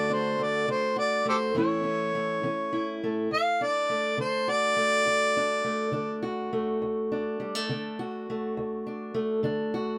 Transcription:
0.00 0.33 D2 medium
0.00 0.67 D3 medium
0.00 0.38 A3 medium
0.00 0.95 F#4 medium
0.00 0.15 D5 medium
0.10 0.66 D4 medium
0.10 0.44 C5 medium
0.39 1.24 A3 medium
0.43 0.70 D5 medium
0.68 1.21 D3 medium
0.68 1.52 D4 medium
0.68 0.97 C5 medium
0.96 1.52 F#4 medium
0.96 1.25 D5 medium
1.25 1.52 A3 medium
1.25 1.37 G4 medium
1.25 1.36 A4 medium
1.25 1.55 C5 medium
1.55 2.08 A2 medium
1.55 2.42 E3 medium
1.55 2.14 A3 medium
1.55 1.82 C#4 medium
1.55 2.71 E4 medium
1.55 2.99 C#5 medium
1.83 2.43 C#4 medium
2.15 3.02 A3 medium
2.43 2.96 E3 medium
2.43 3.28 C#4 medium
2.73 3.31 E4 medium
3.04 3.28 A3 medium
3.31 3.83 D2 medium
3.31 3.64 F5 medium
3.61 4.18 D4 medium
3.61 4.18 D5 medium
3.89 4.76 A3 medium
4.18 4.70 D3 medium
4.18 5.36 D4 medium
4.18 4.51 C5 medium
4.48 6.22 F#4 medium
4.48 6.19 D5 loud
4.77 5.64 A3 medium
5.06 5.58 D2 medium
5.37 5.92 D4 medium
5.64 6.52 A3 medium
5.92 6.45 D3 medium
5.92 7.11 D4 medium
6.22 7.43 F#4 medium
6.53 7.39 A3 medium
6.82 7.33 D2 medium
7.12 7.70 D4 medium
7.40 7.55 G3 medium
7.55 8.27 A3 soft
7.69 8.21 D3 medium
7.69 8.86 D4 medium
7.99 9.74 F#4 medium
8.30 9.14 A3 medium
8.57 9.08 D2 medium
8.87 9.43 D4 medium
9.14 9.98 A3 medium
9.43 9.95 D3 medium
9.43 9.98 D4 medium
9.74 9.98 F#4 medium

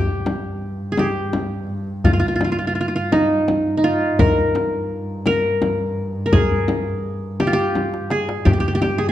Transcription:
0.00 4.18 G2 medium
0.00 0.98 G4 medium
0.26 darbuka tek medium
0.26 frame drum medium
0.92 1.05 G#4 medium
0.97 2.25 G4 medium
0.97 darbuka tek medium
0.97 frame drum medium
1.33 darbuka tek medium
1.33 frame drum medium
1.69 darbuka ka soft
2.04 2.13 F4 medium
2.04 darbuka dum medium
2.04 frame drum medium
2.13 2.19 F4 medium
2.20 2.28 F4 medium
2.28 2.35 F4 soft
2.36 2.44 F4 medium
2.41 2.51 F4 soft
2.41 darbuka tek medium
2.41 frame drum medium
2.52 2.58 F4 medium
2.59 2.67 F4 soft
2.67 2.75 F4 medium
2.75 2.80 F4 soft
2.81 2.88 F4 medium
2.88 2.95 F4 soft
2.96 3.84 F4 medium
3.12 3.77 D#4 medium
3.12 darbuka tek medium
3.12 frame drum medium
3.48 darbuka tek medium
3.48 frame drum medium
3.77 5.22 D#4 medium
3.84 5.18 F4 medium
3.84 darbuka ka soft
4.19 8.45 G2 medium
4.19 5.26 A#4 medium
4.19 frame drum medium
4.19 darbuka dum medium
4.55 darbuka tek medium
4.55 frame drum medium
5.26 6.25 A#4 medium
5.26 darbuka tek medium
5.26 frame drum medium
5.62 darbuka tek medium
5.62 frame drum medium
5.98 darbuka ka soft
6.26 7.39 A#4 medium
6.32 7.46 G#4 medium
6.32 darbuka dum medium
6.32 frame drum medium
6.68 darbuka tek medium
6.68 frame drum medium
7.40 7.53 G4 medium
7.40 darbuka tek medium
7.40 frame drum medium
7.47 8.82 F4 medium
7.53 8.17 G4 medium
7.75 darbuka tek soft
7.75 frame drum medium
7.94 darbuka ka medium
8.10 8.51 G#4 medium
8.10 darbuka tek medium
8.29 darbuka ka medium
8.45 9.12 G2 medium
8.45 8.53 G4 medium
8.45 frame drum medium
8.45 darbuka dum medium
8.53 8.60 G4 medium
8.60 8.68 G4 medium
8.68 8.75 G4 medium
8.75 8.81 G4 medium
8.82 9.04 G4 medium
8.82 darbuka tek medium
8.82 frame drum medium
8.98 9.08 G#4 medium
9.09 9.12 G#4 medium

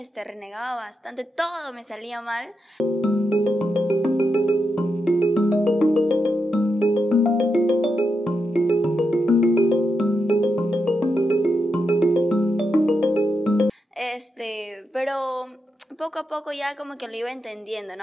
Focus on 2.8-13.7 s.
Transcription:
2.80 3.19 C5 medium
3.04 3.33 G#3 medium
3.32 3.62 G#4 medium
3.46 3.75 C5 medium
3.61 3.91 F3 medium
3.76 4.20 C5 medium
3.90 4.18 G4 medium
4.05 4.34 C4 medium
4.20 4.64 G4 medium
4.34 4.47 G#4 medium
4.48 4.92 G#4 medium
4.78 5.07 F3 medium
5.07 5.36 F4 medium
5.22 5.51 G#4 medium
5.37 5.65 G#3 medium
5.52 5.95 D#5 medium
5.67 5.95 A#4 medium
5.81 6.10 D#4 medium
5.96 6.39 A#4 medium
6.11 6.24 C5 medium
6.25 6.68 C5 medium
6.53 6.82 G#3 medium
6.82 7.11 G#4 medium
6.96 7.25 C5 medium
7.11 7.40 A#3 medium
7.26 7.69 F5 medium
7.40 7.68 C5 medium
7.55 7.83 F4 medium
7.69 8.12 C5 medium
7.84 7.98 D5 medium
7.98 8.41 G#4 medium
8.27 8.55 F3 medium
8.56 8.84 F4 medium
8.69 8.99 G#4 medium
8.84 9.13 D#3 medium
8.99 9.42 A#4 medium
9.13 9.42 F4 medium
9.28 9.57 A#3 medium
9.43 9.86 F4 medium
9.57 9.71 G4 medium
9.72 10.15 C5 medium
10.00 10.29 G#3 medium
10.30 10.58 G#4 medium
10.43 10.72 C5 medium
10.58 10.87 F3 medium
10.73 11.16 C5 medium
10.87 11.30 A#4 medium
11.02 11.31 C4 medium
11.17 11.59 G4 medium
11.30 11.59 G#4 medium
11.45 11.88 F4 medium
11.74 12.02 F3 medium
11.89 12.31 G#4 medium
12.02 12.31 F4 medium
12.16 12.45 C5 medium
12.31 12.60 G#3 medium
12.59 13.03 D5 medium
12.74 13.03 D#4 medium
12.88 13.32 A#4 medium
13.03 13.32 C5 medium
13.16 13.60 G#4 medium
13.46 13.70 G#3 medium
13.60 13.70 C5 medium

